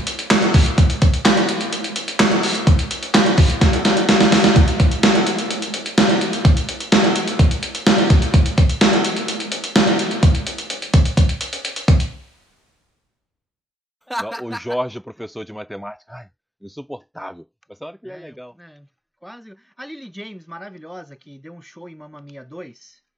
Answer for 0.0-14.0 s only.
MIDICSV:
0, 0, Header, 1, 2, 480
1, 0, Start_track
1, 0, Tempo, 472441
1, 791, Time_signature, 4, 2, 24, 8
1, 14229, End_track
2, 0, Start_track
2, 0, Title_t, "Drums"
2, 68, Note_on_c, 9, 42, 77
2, 170, Note_off_c, 9, 42, 0
2, 190, Note_on_c, 9, 42, 59
2, 292, Note_off_c, 9, 42, 0
2, 311, Note_on_c, 9, 38, 126
2, 311, Note_on_c, 9, 39, 103
2, 312, Note_on_c, 9, 42, 78
2, 413, Note_off_c, 9, 38, 0
2, 413, Note_off_c, 9, 39, 0
2, 414, Note_off_c, 9, 42, 0
2, 429, Note_on_c, 9, 42, 55
2, 531, Note_off_c, 9, 42, 0
2, 550, Note_on_c, 9, 36, 99
2, 550, Note_on_c, 9, 46, 71
2, 652, Note_off_c, 9, 36, 0
2, 652, Note_off_c, 9, 46, 0
2, 671, Note_on_c, 9, 42, 48
2, 773, Note_off_c, 9, 42, 0
2, 791, Note_on_c, 9, 36, 121
2, 791, Note_on_c, 9, 42, 81
2, 893, Note_off_c, 9, 36, 0
2, 893, Note_off_c, 9, 42, 0
2, 912, Note_on_c, 9, 42, 58
2, 1014, Note_off_c, 9, 42, 0
2, 1033, Note_on_c, 9, 42, 66
2, 1034, Note_on_c, 9, 36, 88
2, 1135, Note_off_c, 9, 42, 0
2, 1136, Note_off_c, 9, 36, 0
2, 1153, Note_on_c, 9, 42, 49
2, 1255, Note_off_c, 9, 42, 0
2, 1271, Note_on_c, 9, 42, 73
2, 1273, Note_on_c, 9, 38, 110
2, 1273, Note_on_c, 9, 39, 88
2, 1372, Note_off_c, 9, 42, 0
2, 1375, Note_off_c, 9, 38, 0
2, 1375, Note_off_c, 9, 39, 0
2, 1394, Note_on_c, 9, 42, 50
2, 1495, Note_off_c, 9, 42, 0
2, 1510, Note_on_c, 9, 42, 88
2, 1612, Note_off_c, 9, 42, 0
2, 1631, Note_on_c, 9, 42, 55
2, 1733, Note_off_c, 9, 42, 0
2, 1753, Note_on_c, 9, 42, 77
2, 1855, Note_off_c, 9, 42, 0
2, 1872, Note_on_c, 9, 42, 54
2, 1974, Note_off_c, 9, 42, 0
2, 1990, Note_on_c, 9, 42, 75
2, 2091, Note_off_c, 9, 42, 0
2, 2112, Note_on_c, 9, 42, 60
2, 2214, Note_off_c, 9, 42, 0
2, 2233, Note_on_c, 9, 38, 127
2, 2233, Note_on_c, 9, 39, 104
2, 2233, Note_on_c, 9, 42, 78
2, 2334, Note_off_c, 9, 38, 0
2, 2334, Note_off_c, 9, 39, 0
2, 2335, Note_off_c, 9, 42, 0
2, 2351, Note_on_c, 9, 42, 56
2, 2453, Note_off_c, 9, 42, 0
2, 2472, Note_on_c, 9, 46, 72
2, 2574, Note_off_c, 9, 46, 0
2, 2593, Note_on_c, 9, 42, 49
2, 2694, Note_off_c, 9, 42, 0
2, 2712, Note_on_c, 9, 36, 121
2, 2713, Note_on_c, 9, 42, 84
2, 2814, Note_off_c, 9, 36, 0
2, 2815, Note_off_c, 9, 42, 0
2, 2834, Note_on_c, 9, 42, 59
2, 2935, Note_off_c, 9, 42, 0
2, 2954, Note_on_c, 9, 42, 69
2, 3056, Note_off_c, 9, 42, 0
2, 3074, Note_on_c, 9, 42, 50
2, 3176, Note_off_c, 9, 42, 0
2, 3192, Note_on_c, 9, 42, 72
2, 3194, Note_on_c, 9, 38, 111
2, 3194, Note_on_c, 9, 39, 90
2, 3293, Note_off_c, 9, 42, 0
2, 3296, Note_off_c, 9, 38, 0
2, 3296, Note_off_c, 9, 39, 0
2, 3314, Note_on_c, 9, 42, 51
2, 3416, Note_off_c, 9, 42, 0
2, 3431, Note_on_c, 9, 46, 64
2, 3432, Note_on_c, 9, 36, 97
2, 3532, Note_off_c, 9, 46, 0
2, 3533, Note_off_c, 9, 36, 0
2, 3552, Note_on_c, 9, 42, 57
2, 3654, Note_off_c, 9, 42, 0
2, 3671, Note_on_c, 9, 36, 90
2, 3672, Note_on_c, 9, 38, 63
2, 3673, Note_on_c, 9, 42, 74
2, 3773, Note_off_c, 9, 36, 0
2, 3774, Note_off_c, 9, 38, 0
2, 3775, Note_off_c, 9, 42, 0
2, 3792, Note_on_c, 9, 42, 55
2, 3894, Note_off_c, 9, 42, 0
2, 3910, Note_on_c, 9, 42, 74
2, 3912, Note_on_c, 9, 38, 75
2, 4011, Note_off_c, 9, 42, 0
2, 4014, Note_off_c, 9, 38, 0
2, 4032, Note_on_c, 9, 42, 58
2, 4133, Note_off_c, 9, 42, 0
2, 4152, Note_on_c, 9, 38, 94
2, 4153, Note_on_c, 9, 42, 77
2, 4254, Note_off_c, 9, 38, 0
2, 4255, Note_off_c, 9, 42, 0
2, 4271, Note_on_c, 9, 42, 55
2, 4272, Note_on_c, 9, 38, 85
2, 4372, Note_off_c, 9, 42, 0
2, 4374, Note_off_c, 9, 38, 0
2, 4391, Note_on_c, 9, 46, 71
2, 4392, Note_on_c, 9, 38, 110
2, 4493, Note_off_c, 9, 38, 0
2, 4493, Note_off_c, 9, 46, 0
2, 4512, Note_on_c, 9, 38, 97
2, 4512, Note_on_c, 9, 42, 49
2, 4613, Note_off_c, 9, 38, 0
2, 4614, Note_off_c, 9, 42, 0
2, 4632, Note_on_c, 9, 36, 113
2, 4632, Note_on_c, 9, 42, 77
2, 4733, Note_off_c, 9, 36, 0
2, 4733, Note_off_c, 9, 42, 0
2, 4753, Note_on_c, 9, 42, 54
2, 4854, Note_off_c, 9, 42, 0
2, 4873, Note_on_c, 9, 42, 62
2, 4875, Note_on_c, 9, 36, 83
2, 4975, Note_off_c, 9, 42, 0
2, 4977, Note_off_c, 9, 36, 0
2, 4993, Note_on_c, 9, 42, 46
2, 5095, Note_off_c, 9, 42, 0
2, 5111, Note_on_c, 9, 42, 69
2, 5114, Note_on_c, 9, 38, 103
2, 5213, Note_off_c, 9, 42, 0
2, 5216, Note_off_c, 9, 38, 0
2, 5234, Note_on_c, 9, 42, 47
2, 5336, Note_off_c, 9, 42, 0
2, 5350, Note_on_c, 9, 42, 79
2, 5451, Note_off_c, 9, 42, 0
2, 5471, Note_on_c, 9, 42, 53
2, 5573, Note_off_c, 9, 42, 0
2, 5593, Note_on_c, 9, 42, 72
2, 5695, Note_off_c, 9, 42, 0
2, 5712, Note_on_c, 9, 42, 52
2, 5814, Note_off_c, 9, 42, 0
2, 5830, Note_on_c, 9, 42, 70
2, 5932, Note_off_c, 9, 42, 0
2, 5952, Note_on_c, 9, 42, 54
2, 6054, Note_off_c, 9, 42, 0
2, 6073, Note_on_c, 9, 38, 113
2, 6074, Note_on_c, 9, 42, 73
2, 6175, Note_off_c, 9, 38, 0
2, 6175, Note_off_c, 9, 42, 0
2, 6191, Note_on_c, 9, 42, 51
2, 6293, Note_off_c, 9, 42, 0
2, 6312, Note_on_c, 9, 42, 65
2, 6413, Note_off_c, 9, 42, 0
2, 6433, Note_on_c, 9, 42, 45
2, 6534, Note_off_c, 9, 42, 0
2, 6552, Note_on_c, 9, 36, 109
2, 6553, Note_on_c, 9, 42, 78
2, 6653, Note_off_c, 9, 36, 0
2, 6654, Note_off_c, 9, 42, 0
2, 6673, Note_on_c, 9, 42, 54
2, 6775, Note_off_c, 9, 42, 0
2, 6794, Note_on_c, 9, 42, 63
2, 6895, Note_off_c, 9, 42, 0
2, 6913, Note_on_c, 9, 42, 45
2, 7015, Note_off_c, 9, 42, 0
2, 7031, Note_on_c, 9, 42, 67
2, 7033, Note_on_c, 9, 38, 99
2, 7133, Note_off_c, 9, 42, 0
2, 7135, Note_off_c, 9, 38, 0
2, 7154, Note_on_c, 9, 42, 47
2, 7256, Note_off_c, 9, 42, 0
2, 7270, Note_on_c, 9, 42, 79
2, 7372, Note_off_c, 9, 42, 0
2, 7391, Note_on_c, 9, 42, 52
2, 7493, Note_off_c, 9, 42, 0
2, 7511, Note_on_c, 9, 36, 82
2, 7512, Note_on_c, 9, 42, 72
2, 7612, Note_off_c, 9, 36, 0
2, 7614, Note_off_c, 9, 42, 0
2, 7631, Note_on_c, 9, 42, 51
2, 7733, Note_off_c, 9, 42, 0
2, 7749, Note_on_c, 9, 42, 67
2, 7850, Note_off_c, 9, 42, 0
2, 7872, Note_on_c, 9, 42, 53
2, 7973, Note_off_c, 9, 42, 0
2, 7992, Note_on_c, 9, 38, 115
2, 7992, Note_on_c, 9, 42, 71
2, 8093, Note_off_c, 9, 38, 0
2, 8094, Note_off_c, 9, 42, 0
2, 8110, Note_on_c, 9, 42, 51
2, 8212, Note_off_c, 9, 42, 0
2, 8231, Note_on_c, 9, 36, 92
2, 8231, Note_on_c, 9, 42, 66
2, 8332, Note_off_c, 9, 36, 0
2, 8332, Note_off_c, 9, 42, 0
2, 8352, Note_on_c, 9, 42, 45
2, 8454, Note_off_c, 9, 42, 0
2, 8471, Note_on_c, 9, 42, 75
2, 8472, Note_on_c, 9, 36, 107
2, 8573, Note_off_c, 9, 36, 0
2, 8573, Note_off_c, 9, 42, 0
2, 8593, Note_on_c, 9, 42, 53
2, 8695, Note_off_c, 9, 42, 0
2, 8714, Note_on_c, 9, 42, 60
2, 8715, Note_on_c, 9, 36, 82
2, 8816, Note_off_c, 9, 42, 0
2, 8817, Note_off_c, 9, 36, 0
2, 8834, Note_on_c, 9, 42, 45
2, 8936, Note_off_c, 9, 42, 0
2, 8951, Note_on_c, 9, 42, 66
2, 8953, Note_on_c, 9, 38, 97
2, 9052, Note_off_c, 9, 42, 0
2, 9055, Note_off_c, 9, 38, 0
2, 9074, Note_on_c, 9, 42, 46
2, 9176, Note_off_c, 9, 42, 0
2, 9190, Note_on_c, 9, 42, 82
2, 9292, Note_off_c, 9, 42, 0
2, 9311, Note_on_c, 9, 42, 50
2, 9412, Note_off_c, 9, 42, 0
2, 9432, Note_on_c, 9, 42, 69
2, 9534, Note_off_c, 9, 42, 0
2, 9552, Note_on_c, 9, 42, 48
2, 9653, Note_off_c, 9, 42, 0
2, 9669, Note_on_c, 9, 42, 68
2, 9771, Note_off_c, 9, 42, 0
2, 9791, Note_on_c, 9, 42, 54
2, 9893, Note_off_c, 9, 42, 0
2, 9913, Note_on_c, 9, 38, 117
2, 9913, Note_on_c, 9, 42, 71
2, 10014, Note_off_c, 9, 38, 0
2, 10015, Note_off_c, 9, 42, 0
2, 10031, Note_on_c, 9, 42, 51
2, 10132, Note_off_c, 9, 42, 0
2, 10151, Note_on_c, 9, 42, 64
2, 10253, Note_off_c, 9, 42, 0
2, 10272, Note_on_c, 9, 42, 43
2, 10374, Note_off_c, 9, 42, 0
2, 10391, Note_on_c, 9, 42, 75
2, 10392, Note_on_c, 9, 36, 106
2, 10493, Note_off_c, 9, 36, 0
2, 10493, Note_off_c, 9, 42, 0
2, 10512, Note_on_c, 9, 42, 51
2, 10614, Note_off_c, 9, 42, 0
2, 10633, Note_on_c, 9, 42, 60
2, 10735, Note_off_c, 9, 42, 0
2, 10753, Note_on_c, 9, 42, 44
2, 10855, Note_off_c, 9, 42, 0
2, 10872, Note_on_c, 9, 42, 65
2, 10973, Note_off_c, 9, 42, 0
2, 10995, Note_on_c, 9, 42, 44
2, 11096, Note_off_c, 9, 42, 0
2, 11110, Note_on_c, 9, 42, 74
2, 11112, Note_on_c, 9, 36, 84
2, 11212, Note_off_c, 9, 42, 0
2, 11213, Note_off_c, 9, 36, 0
2, 11231, Note_on_c, 9, 42, 50
2, 11333, Note_off_c, 9, 42, 0
2, 11351, Note_on_c, 9, 36, 81
2, 11353, Note_on_c, 9, 42, 67
2, 11453, Note_off_c, 9, 36, 0
2, 11455, Note_off_c, 9, 42, 0
2, 11472, Note_on_c, 9, 42, 47
2, 11574, Note_off_c, 9, 42, 0
2, 11590, Note_on_c, 9, 42, 65
2, 11691, Note_off_c, 9, 42, 0
2, 11712, Note_on_c, 9, 42, 52
2, 11814, Note_off_c, 9, 42, 0
2, 11833, Note_on_c, 9, 42, 70
2, 11935, Note_off_c, 9, 42, 0
2, 11950, Note_on_c, 9, 42, 49
2, 12052, Note_off_c, 9, 42, 0
2, 12071, Note_on_c, 9, 36, 89
2, 12071, Note_on_c, 9, 42, 64
2, 12172, Note_off_c, 9, 36, 0
2, 12172, Note_off_c, 9, 42, 0
2, 12192, Note_on_c, 9, 42, 41
2, 12293, Note_off_c, 9, 42, 0
2, 14229, End_track
0, 0, End_of_file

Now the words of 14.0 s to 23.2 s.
O Jorge, professor de matemática. Ai, insuportável. Mas na hora que ele é, É, legal. é, quase. A Lily James, maravilhosa, que deu um show em Mamma Mia 2.